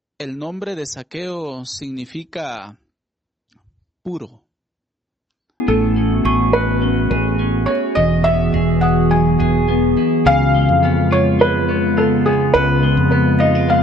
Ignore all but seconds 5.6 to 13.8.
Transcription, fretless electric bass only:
5.68 A1
6.25 A1
7.11 A1
7.97 E1
8.54 E1
9.40 E1
10.26 C#2
10.69 F2
12.54 C#2
12.97 F2

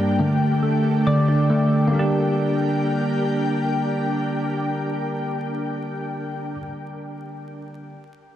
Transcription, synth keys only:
Already playing: G2 G3 A#3 D4
0.20 D3
0.63 A3
1.07 D5
1.28 D4
1.50 A3
1.87 D3
1.91 G3 A#3
1.99 D4

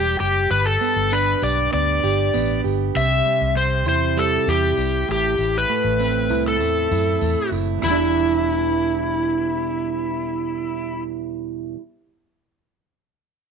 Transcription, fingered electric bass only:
Already playing: E1
0.20 F#1
0.51 G1
0.96 G1
1.42 B1
1.73 D2
2.04 G1
2.35 A1
2.65 G1
2.96 C2
3.41 C2
3.87 E2
4.47 E2
4.77 C2
5.09 A1
5.39 A1
5.84 A1
6.30 C2
6.61 E2
6.91 F#2
7.21 E2
7.51 F#1
7.82 E1

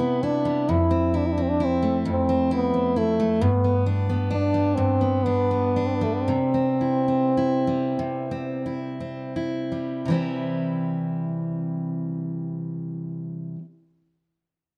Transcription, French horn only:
Already playing: B3
0.25 D4
0.70 E4
1.17 D4
1.26 E4
1.32 D4
1.43 C4
1.49 D4
1.65 C4
2.11 C4
2.55 B3
2.98 A3
3.42 B3
4.32 D4
4.75 C4
5.24 B3
5.86 C4
5.95 B3
6.03 A3
6.14 B3
6.22 C4

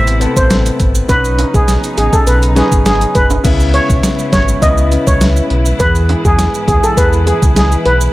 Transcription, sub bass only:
Already playing: A1
0.37 A1
0.80 G#1
1.09 B1
1.54 B1
1.97 A1
2.27 B1
2.72 G#1
3.15 F#1
3.45 C#2
3.90 B1
4.33 G#1
4.62 C#2
5.07 C#2
5.50 B1
5.80 E2
6.25 E2
6.68 D#2
6.97 E2
7.42 C#2
7.86 B1

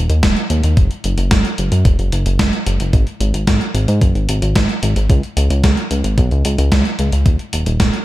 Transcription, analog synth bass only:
0.10 D#2
0.23 D#1
0.50 D#2
0.64 D#2
0.77 F#1
1.04 F#1
1.18 F#1
1.31 F#1
1.58 F#1
1.72 F#2
1.85 E1
1.99 F#1
2.13 F#1
2.26 F#1
2.39 F#1
2.67 F#1
2.80 F#1
2.93 G#1
3.20 G#1
3.34 G#1
3.47 G#1
3.74 G#1
3.88 G#2
4.02 F#1
4.15 G#1
4.29 G#1
4.42 G#1
4.56 G#1
4.83 G#1
4.96 G#1
5.10 C#2
5.37 C#2
5.50 C#2
5.64 C#2
5.91 C#2
6.04 G#1
6.18 B1
6.31 C#2
6.45 C#2
6.58 C#2
6.72 C#2
6.99 C#2
7.13 C#2
7.26 D#1
7.53 D#1
7.67 D#1
7.80 D#1

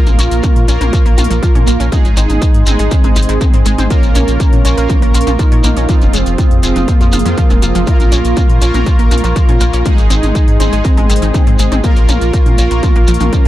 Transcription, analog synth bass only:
0.07 A#1
0.19 A#1
0.31 A#1
0.56 A#2
0.68 A#1
0.81 A#1
1.06 A#1
1.18 A#1
1.31 A#1
1.55 A#2
1.67 A#1
1.80 A#1
2.05 G#1
2.17 G#1
2.30 G#1
2.54 G#2
2.67 G#1
2.80 G#1
3.04 G#1
3.16 G#1
3.29 G#1
3.54 G#2
3.66 G#1
3.79 G#1
4.03 A#1
4.15 A#1
4.28 A#1
4.53 A#2
4.65 A#1
4.78 A#1
5.03 A#1
5.15 A#1
5.27 A#1
5.52 A#2
5.64 A#1
5.77 A#1
6.02 F1
6.14 F1
6.26 F1
6.51 F2
6.63 F1
6.76 F1
7.01 F2
7.13 F#1
7.26 F2
7.50 D#1
7.62 F1
7.75 F1
8.00 A#1
8.12 A#1
8.25 A#1
8.50 A#2
8.62 A#1
8.75 A#1
8.99 A#1
9.11 A#1
9.24 A#1
9.49 A#2
9.61 A#1
9.74 A#1
9.99 G#1
10.11 G#1
10.23 G#1
10.48 G#2
10.60 G#1
10.73 G#1
10.98 G#1
11.10 G#1
11.22 G#1
11.47 G#2
11.59 G#1
11.72 G#1
11.97 A#1
12.09 A#1
12.21 A#1
12.46 A#2
12.58 A#1
12.71 A#1
12.96 A#1
13.08 A#1
13.21 A#1

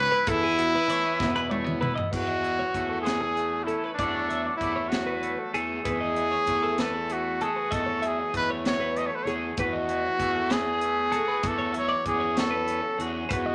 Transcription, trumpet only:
0.00 B4
0.29 E4
2.12 F#4
3.02 G#4
3.64 E4
3.94 D4
4.56 E4
4.89 F#4
5.84 G#4
6.80 A4
7.12 F#4
7.43 G#4
7.73 A4
8.07 G#4
8.37 B4
8.67 C#5
8.97 D#5
9.06 C#5
9.15 B4
9.24 C#5
9.60 F#4
10.52 G#4
11.47 A4
11.78 C#5
12.08 G#4
12.40 A4
13.33 F#4

